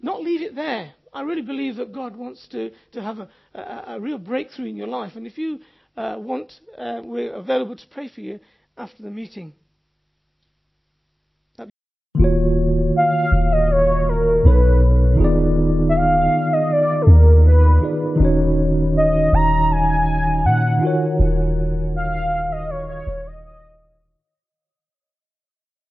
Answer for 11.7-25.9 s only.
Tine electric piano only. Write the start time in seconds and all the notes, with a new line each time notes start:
12.15 D#3 A#3
12.20 F4 F#4
12.24 C#5
14.43 B2 B3 D#4 A4
14.47 C#5
15.15 D#3 D#4 F4
15.21 B3 G#4 D5
17.80 D#3 D#4 F4 G#4 B4
17.85 D5
18.15 D#3 D#4
18.20 C#4 F#4
18.24 C#5
20.78 D#3 D#4 F4
20.83 F#4 A#4 C#5